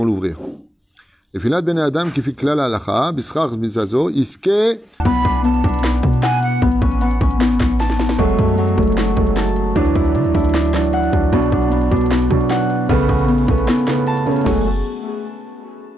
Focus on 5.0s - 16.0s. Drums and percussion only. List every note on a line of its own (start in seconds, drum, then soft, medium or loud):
5.05 kick loud
5.05 closed hi-hat medium
5.15 closed hi-hat medium
5.25 kick medium
5.25 closed hi-hat medium
5.35 closed hi-hat medium
5.44 closed hi-hat medium
5.54 closed hi-hat medium
5.64 kick loud
5.64 closed hi-hat medium
5.69 closed hi-hat medium
5.74 closed hi-hat medium
5.79 closed hi-hat loud
5.84 snare loud
5.84 clap medium
5.84 closed hi-hat medium
6.03 kick loud
6.03 closed hi-hat medium
6.13 closed hi-hat medium
6.23 snare medium
6.23 clap medium
6.23 closed hi-hat medium
6.33 closed hi-hat medium
6.43 closed hi-hat medium
6.62 kick loud
6.62 closed hi-hat medium
6.72 closed hi-hat medium
6.82 kick medium
6.82 closed hi-hat medium
6.92 closed hi-hat medium
7.01 closed hi-hat medium
7.11 closed hi-hat medium
7.21 kick loud
7.21 closed hi-hat medium
7.21 open hi-hat loud
7.31 closed hi-hat medium
7.41 snare loud
7.41 clap medium
7.41 closed hi-hat medium
7.60 kick loud
7.60 snare medium
7.60 clap medium
7.60 closed hi-hat medium
7.70 closed hi-hat medium
7.80 snare medium
7.80 closed hi-hat medium
7.90 snare medium
7.90 closed hi-hat medium
7.99 snare loud
7.99 closed hi-hat medium
8.04 closed hi-hat medium
8.09 snare loud
8.09 closed hi-hat medium
8.14 closed hi-hat medium
8.19 kick loud
8.19 closed hi-hat medium
8.29 closed hi-hat medium
8.39 kick medium
8.39 closed hi-hat medium
8.48 closed hi-hat medium
8.58 closed hi-hat medium
8.68 closed hi-hat medium
8.78 kick loud
8.78 closed hi-hat medium
8.83 closed hi-hat medium
8.88 closed hi-hat medium
8.92 closed hi-hat medium
8.97 snare loud
8.97 clap medium
8.97 closed hi-hat medium
9.17 kick loud
9.17 closed hi-hat medium
9.27 closed hi-hat medium
9.36 snare medium
9.36 clap medium
9.36 closed hi-hat medium
9.47 closed hi-hat medium
9.56 closed hi-hat medium
9.76 kick loud
9.76 closed hi-hat medium
9.86 closed hi-hat medium
9.95 kick medium
9.95 closed hi-hat soft
10.05 closed hi-hat medium
10.15 closed hi-hat medium
10.25 closed hi-hat medium
10.35 kick loud
10.35 closed hi-hat medium
10.35 open hi-hat medium
10.40 closed hi-hat medium
10.44 closed hi-hat medium
10.49 closed hi-hat medium
10.54 snare loud
10.54 clap medium
10.54 closed hi-hat medium
10.74 snare medium
10.74 clap medium
10.74 closed hi-hat medium
10.84 closed hi-hat medium
10.93 closed hi-hat medium
11.04 closed hi-hat medium
11.13 kick medium
11.13 closed hi-hat medium
11.33 kick loud
11.33 closed hi-hat medium
11.42 closed hi-hat medium
11.52 kick medium
11.52 closed hi-hat medium
11.62 closed hi-hat medium
11.72 closed hi-hat medium
11.82 closed hi-hat medium
11.91 kick loud
11.91 closed hi-hat medium
11.96 closed hi-hat medium
12.01 closed hi-hat medium
12.06 closed hi-hat medium
12.11 snare loud
12.11 clap medium
12.11 closed hi-hat medium
12.30 kick loud
12.30 closed hi-hat medium
12.41 closed hi-hat medium
12.50 snare medium
12.50 clap medium
12.50 closed hi-hat medium
12.60 closed hi-hat medium
12.70 closed hi-hat medium
12.89 kick loud
12.89 closed hi-hat medium
12.99 closed hi-hat medium
13.09 kick medium
13.09 closed hi-hat medium
13.19 closed hi-hat medium
13.28 closed hi-hat medium
13.38 closed hi-hat medium
13.48 kick loud
13.48 closed hi-hat medium
13.48 open hi-hat loud
13.58 closed hi-hat medium
13.68 snare loud
13.68 clap medium
13.68 closed hi-hat medium
13.87 snare medium
13.87 clap medium
13.87 closed hi-hat medium
13.98 closed hi-hat medium
14.07 closed hi-hat medium
14.17 closed hi-hat medium
14.27 closed hi-hat medium
14.32 closed hi-hat medium
14.36 closed hi-hat medium
14.41 closed hi-hat medium
14.46 kick loud
14.46 snare loud
14.46 crash medium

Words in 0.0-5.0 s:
l'ouvrir. Et Ben Adam qui bizazo, iske